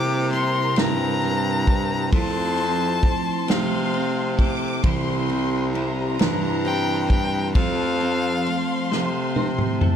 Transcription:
0.00 0.73 C3 loud
0.00 2.13 C3 medium
0.00 0.30 G3 soft
0.00 0.78 G3 medium
0.00 1.22 A#3 medium
0.00 0.31 C4 soft
0.00 0.31 E4 medium
0.00 0.32 E4 medium
0.00 2.09 E4 medium
0.00 0.32 A#4 medium
0.00 2.10 A#4 medium
0.00 7.51 C5 medium
0.00 2.10 G5 medium
0.00 2.08 A#5 medium
0.00 0.28 D6 loud
0.31 0.76 G3 medium
0.31 0.76 C4 medium
0.31 0.76 E4 medium
0.31 0.75 A#4 medium
0.31 0.80 C6 loud
0.31 ride soft
0.76 2.09 G2 medium
0.76 1.23 C3 medium
0.76 1.23 E3 medium
0.76 1.21 G3 medium
0.76 1.22 C4 medium
0.76 1.22 E4 medium
0.76 1.22 A#4 medium
0.76 2.16 A#5 loud
0.76 snare loud
0.76 ride medium
1.22 1.67 G3 medium
1.22 2.22 A#3 medium
1.22 1.67 C4 medium
1.22 1.66 E4 medium
1.22 1.65 A#4 medium
1.22 ride soft
1.66 2.22 G3 medium
1.66 2.11 E4 soft
1.66 2.12 A#4 medium
1.66 kick medium
1.66 ride soft
2.11 3.17 F2 loud
2.11 2.57 F3 medium
2.11 4.81 F3 medium
2.11 2.58 A3 medium
2.11 2.58 C4 medium
2.11 2.57 E4 medium
2.11 2.56 C5 medium
2.11 4.81 A5 medium
2.11 3.51 A5 loud
2.11 3.02 C6 loud
2.11 kick loud
2.11 ride medium
2.58 3.95 C4 medium
2.58 3.02 E4 soft
2.58 ride soft
3.02 3.48 A3 medium
3.02 3.48 C4 medium
3.02 3.48 E4 medium
3.02 3.47 C5 medium
3.02 4.35 C6 loud
3.02 kick medium
3.02 ride soft
3.48 4.80 C3 loud
3.48 3.94 F3 medium
3.48 3.92 A3 medium
3.48 3.92 C4 medium
3.48 3.93 C5 medium
3.48 4.51 F5 medium
3.48 snare loud
3.48 ride medium
3.93 4.38 A3 medium
3.93 4.39 C4 medium
3.93 4.37 C5 medium
3.93 ride soft
4.38 4.93 A3 medium
4.38 4.83 C4 soft
4.38 4.83 E4 soft
4.38 4.83 C5 medium
4.38 4.84 D6 loud
4.38 kick medium
4.38 ride soft
4.83 6.15 C2 loud
4.83 5.29 C3 medium
4.83 5.29 E3 medium
4.83 5.29 G3 medium
4.83 5.28 C4 medium
4.83 5.27 E4 medium
4.83 7.53 G4 medium
4.83 5.27 C5 loud
4.83 5.75 C6 loud
4.83 7.53 C6 medium
4.83 kick loud
4.83 ride medium
5.29 5.72 G3 medium
5.29 5.73 C4 medium
5.29 5.74 E4 medium
5.29 5.74 C5 medium
5.29 ride soft
5.72 6.19 G3 medium
5.72 6.18 C4 medium
5.72 6.18 E4 medium
5.72 6.17 C5 medium
5.72 7.54 A#5 loud
5.72 ride soft
6.19 7.51 G2 loud
6.19 6.65 C3 medium
6.19 6.65 E3 medium
6.19 6.63 G3 medium
6.19 6.64 C4 medium
6.19 6.65 E4 medium
6.19 6.64 C5 medium
6.19 snare loud
6.19 ride medium
6.64 7.09 G3 medium
6.64 7.10 C4 medium
6.64 7.09 E4 medium
6.64 7.08 C5 medium
6.64 7.07 G5 loud
6.64 ride soft
7.09 7.56 G3 soft
7.09 7.55 C4 soft
7.09 7.55 E4 soft
7.09 7.55 C5 medium
7.09 7.52 G5 loud
7.09 kick medium
7.09 ride soft
7.54 8.60 F2 loud
7.54 8.01 F3 medium
7.54 9.96 F3 medium
7.54 8.01 A3 medium
7.54 8.01 C4 medium
7.54 9.96 C5 medium
7.54 7.99 C5 medium
7.54 9.32 F5 loud
7.54 8.41 A5 medium
7.54 9.96 A5 medium
7.54 kick loud
7.54 ride medium
8.01 8.47 C4 soft
8.01 8.46 C5 medium
8.01 ride soft
8.44 8.92 A3 medium
8.44 8.91 C4 medium
8.44 9.77 C6 medium
8.44 ride soft
8.49 8.91 C5 medium
8.91 9.96 C3 medium
8.91 9.38 F3 medium
8.91 9.35 A3 medium
8.91 9.36 C4 medium
8.91 9.37 C5 medium
8.91 snare medium
9.36 9.81 A3 medium
9.36 9.82 C4 medium
9.36 9.82 E4 medium
9.36 9.81 C5 medium
9.36 high tom medium
9.58 mid tom medium
9.81 9.96 A3 medium
9.81 9.96 C4 soft
9.81 9.96 E4 soft
9.81 9.96 C5 medium
9.81 9.96 A5 medium
9.81 mid tom loud

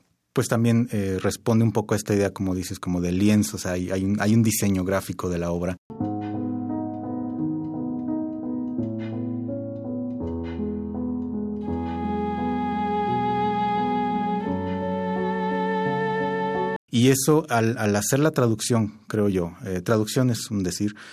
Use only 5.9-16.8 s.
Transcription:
5.90 6.02 C#3 soft
5.90 6.02 A3 soft
5.90 6.02 F#4 soft
6.00 7.35 G#2 soft
6.34 6.89 B3 soft
6.69 7.25 D#4 soft
7.03 7.59 B3 soft
7.38 7.94 D#3 soft
7.74 8.29 B3 soft
8.08 8.64 D#4 soft
8.43 8.78 B3 soft
8.78 10.18 A2 soft
9.12 9.70 B3 soft
9.48 10.07 C#4 soft
9.84 10.21 B3 soft
10.20 11.63 E2 soft
10.58 11.17 G#3 soft
10.95 11.53 B3 soft
11.33 11.68 G#3 soft
11.66 13.03 E2 soft
11.66 16.76 F#3 medium
11.66 14.42 G#4 soft
12.03 12.59 G#3 soft
12.38 12.93 B3 soft
12.72 13.28 G#3 soft
13.08 13.63 B2 soft
13.43 13.98 G#3 soft
13.77 14.32 B3 soft
14.12 14.47 G#3 soft
14.46 15.81 F#2 soft
14.46 16.76 A4 soft
14.81 15.37 C#4 soft
15.16 15.71 F#4 soft
15.50 16.06 C#4 soft
15.85 16.41 C#3 soft
16.20 16.75 C#4 soft
16.55 16.76 F#4 soft

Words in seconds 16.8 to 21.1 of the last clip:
Y eso, al, al hacer la traducción, creo yo, eh, traducción es un decir,